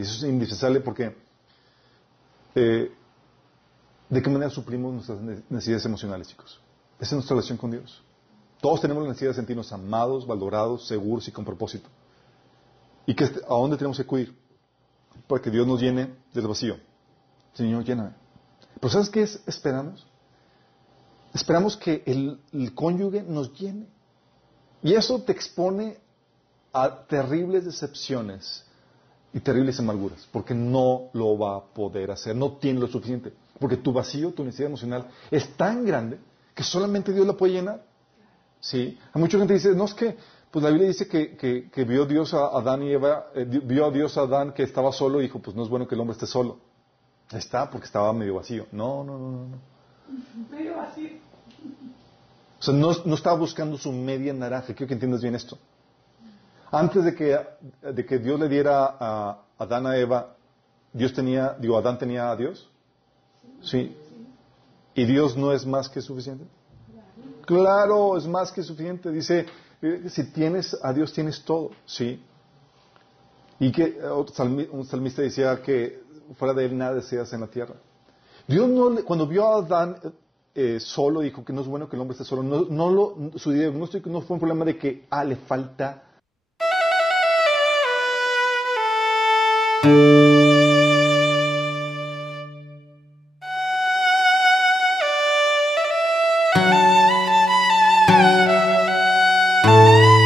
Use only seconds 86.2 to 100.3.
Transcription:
86.61 E5
86.71 F#5
86.80 E5
86.91 F#5
86.99 E5
87.10 F#5
87.23 E5
87.47 D5
87.85 B4
88.65 B4
88.76 A4
89.83 D3 D5
93.46 F#5
95.02 D5
95.77 E5
95.84 D5
95.91 E5
96.52 F#3 F#5
96.72 A5
97.11 B5
97.27 A5
97.50 B5
97.69 A5
98.08 F#3 F#5
98.49 E5
98.88 F#5
99.64 A2 A5
99.87 B5

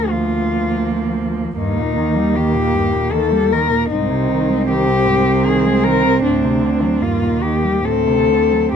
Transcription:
Already playing: D2 A#4
0.09 F3 A#3 F4
1.57 D#2 G2 A#3 D#4
1.78 A#2
1.97 D#3
2.16 G3
2.36 D#3 G4
2.55 A#2
2.75 G2
2.93 A#2
3.12 D#3 A4
3.31 G3
3.52 D#3 A#4
3.71 A#2
3.90 C2 G#2 C4 D#4
4.11 C3
4.29 D#3
4.49 G#3
4.68 D#3 G4
4.87 C3
5.07 G#2
5.26 C3
5.46 D#3 G#4
5.66 G#3
5.84 D#3 A#4
6.05 C3
6.24 D2 A2 D4
6.44 C3
6.63 D3
6.83 F#3
7.02 D#2 G2 A#3 F4
7.22 A#2
7.42 D#3 G4
7.64 G3
7.84 D2 A2 C4 A4
8.06 C3
8.29 D3
8.51 F#3

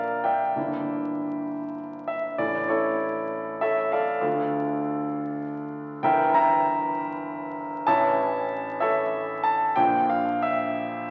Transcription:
Already playing: A#1 A#3 D4 F4 A#4 D5 E5 F5
0.24 D5 E5 G5
0.56 G1 A#3 D4 E4
2.08 E5
2.38 A1 A3 C#4 E4 D5
2.68 E4 A4 C#5
3.61 A4 C#5 E5
3.92 A4 D5 F5
4.21 D2 A3 D4 F4
6.03 G1 E3 E4 A#4 E5 G5
6.34 E5 G5 A#5
7.87 A1 E3 C#4 E4 C#5 E5 A5
8.80 A4 C#5 E5
9.43 A5
9.76 A#1 F3 A#3 D4 G5
10.09 F5
10.42 E5

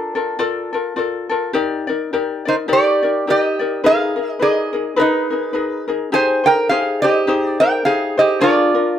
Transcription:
Already playing: D4 F4 A4 A#4 D5
0.15 F4 A4 A#4
0.39 F4 A4 A#4 D5
0.73 F4 A4 A#4
0.96 F4 A4 A#4 D5
1.29 F4 A4 A#4
1.53 D#4 G4 A#4 D5
1.87 D#4 A#4 D5
2.13 D#4 G4 A#4 D5
2.45 D#4 A#4 C5 D5
2.68 D#4 G4 A#4 D5
2.73 G4 D5
3.02 D#4 A#4 D5
3.27 D#4 G4 A#4 D5 D#5
3.59 D#4 A#4 D5
3.84 D#4 G#4 A#4 B4 F5
4.16 D#4 G#4 A#4
4.31 D#5
4.39 D#4 G#4 A#4 B4 D#5
4.73 D#4 G#4 A#4
4.96 D#4 G#4 A#4 B4
5.01 D#4
5.30 D#4 G#4 A#4
5.53 D#4 G#4 A#4 B4
5.88 D#4 G#4 A#4
6.12 D#4 G4 G#4 C5 G#5
6.44 D#4 G#4 A#4 C5 G5
6.69 D#4 G4 G#4 C5 F5
7.02 D#4 G4 G#4 C5 D#5
7.27 D#4 G4 G#4 C5
7.45 D5
7.60 D#4 G#4 A#4 C5 G5
7.85 D#4 G4 G#4 C5 F5
8.17 D#4 G4 G#4 C5 D#5
8.41 D4 F4 G#4 A#4 D5
8.74 D4 F4 A#4

